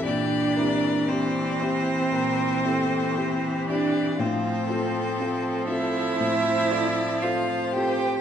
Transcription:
<<
  \new Staff \with { instrumentName = "Violin" } { \time 4/4 \key c \major \tempo 4 = 58 d''4 c''2~ c''8 d''8 | c''4. e''4. f''8 g''8 | }
  \new Staff \with { instrumentName = "Violin" } { \time 4/4 \key c \major g'8 bes'8 d''8 c''8 bes'8 a'8 g'4 | f'8 a'4. c''8 d''8 c''4 | }
  \new Staff \with { instrumentName = "Grand piano" } { \time 4/4 \key c \major bes,8 <c' e' g'>8 <c' e' g'>8 <c' e' g'>8 bes,8 <c' e' g'>8 <c' e' g'>8 <c' e' g'>8 | a,8 <c' f' a'>8 <c' f' a'>8 <c' f' a'>8 a,8 <c' f' a'>8 <c' f' a'>8 <c' f' a'>8 | }
  \new Staff \with { instrumentName = "Cello" } { \time 4/4 \key c \major d'4 c'2~ c'8 d'8 | c'4. e'4. f'8 g'8 | }
  \new Staff \with { instrumentName = "Viola" } { \clef bass \time 4/4 \key c \major e1 | f1 | }
>>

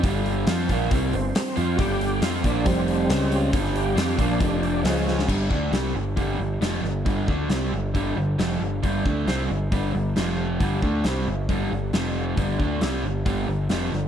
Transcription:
<<
  \new Staff \with { instrumentName = "Tonewheel organ" } { \time 4/4 \key g \minor \tempo 4 = 136 r2 r8 c'8 c'8 f'8 | <fis' g'>4 f'8 d'8 <g c'>2 | r8 g'4 d'4 d'8 <f gis>4 | r1 |
r1 | r1 | r1 | r1 | }
  \new Staff \with { instrumentName = "Overdriven electric guitar" } { \clef bass \time 4/4 \key g \minor <g, d g>4 <f c' f'>8 <bes, f bes>8 <c g c'>8 <g, d>8 r8 <f c' f'>8 | <g, d g>4 <f c' f'>8 <bes, f bes>8 <f, c f>4 <cis gis cis'>4 | <g, d g>4 <f c' f'>8 <bes, f bes>8 <f, c f>4 <cis gis cis'>4 | <g, d g>8 <d a d'>8 <c g c'>8 <g, d>8 <g, d g>8 <g, d>8 <f, c f>8 <g, d>8 |
<g, d g>8 <d a d'>8 <c g c'>8 <g, d>8 <g, d g>8 <g, d>8 <f, c f>8 <g, d>8 | <g, d g>8 <d a d'>8 <c g c'>8 <g, d>8 <g, d g>8 <g, d>8 <f, c f>4 | <g, d g>8 <d a d'>8 <c g c'>8 <g, d>8 <g, d g>8 <g, d>8 <f, c f>4 | <g, d g>8 <d a d'>8 <c g c'>8 <g, d>8 <g, d g>8 <g, d>8 <f, c f>8 <g, d>8 | }
  \new Staff \with { instrumentName = "Picked electric bass" } { \clef bass \time 4/4 \key g \minor g,,4 f,8 bes,,8 c,8 g,,8 r8 f,8 | g,,4 f,8 bes,,8 f,,4 cis,4 | g,,4 f,8 bes,,8 f,,4 cis,4 | g,,8 d,8 c,8 g,,8 g,,8 g,,8 f,,8 g,,8 |
g,,8 d,8 c,8 g,,8 g,,8 g,,8 f,,8 g,,8 | g,,8 d,8 c,8 g,,8 g,,8 g,,8 f,,4 | g,,8 d,8 c,8 g,,8 g,,8 g,,8 f,,4 | g,,8 d,8 c,8 g,,8 g,,8 g,,8 f,,8 g,,8 | }
  \new DrumStaff \with { instrumentName = "Drums" } \drummode { \time 4/4 <hho bd>8 hho8 <hho sn>8 <hho bd>8 <hho bd>8 hho8 <hho sn>8 hho8 | <hho bd>8 hho8 <hho sn>8 <hho bd>8 <hho bd>8 hho8 <hho sn>8 hho8 | <hho bd>16 sn16 hho8 <hho sn>8 <hho bd>8 <hho bd>8 hho8 <hho sn>8 sn16 sn16 | <cymc bd>8 bd8 <hho sn>4 <hho bd>4 <hho sn>8 sn8 |
<hho bd>8 bd8 <hho sn>4 <hho bd>4 <hho sn>4 | <hho bd>8 bd8 <hho sn>4 <hho bd>4 <hho sn>4 | <hho bd>8 bd8 <hho sn>4 <hho bd>4 <hho sn>4 | <hho bd>8 bd8 <hho sn>4 <hho bd>4 <hho sn>8 sn8 | }
>>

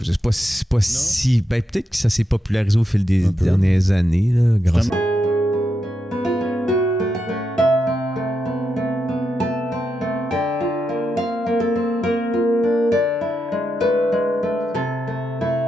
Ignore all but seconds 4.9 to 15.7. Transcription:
\new Staff \with { instrumentName = "Nylon-string guitar" } { \time 3/4 \key cis \phrygian \tempo 4 = 68 << { gis'4. f'8 fis'8 fis''8 | \key a \minor e''2 a''4 | g''4 f''8 a'8 bes'4 | d''4 b'4 a'4 | } \\ { \tuplet 3/2 { gis,8 cis'8 b8 cis'8 b8 cis'8 a,8 a8 <a cis'>8 } | \tuplet 3/2 { c8 c'8 a8 b8 a8 b8 a8 c'8 a8 } | \tuplet 3/2 { d8 f'8 bes8 c'8 bes8 c'8 bes8 f'8 d'8 } | \tuplet 3/2 { d8 e'8 gis8 a8 gis8 a8 c8 a8 <a e'>8 } | } >> }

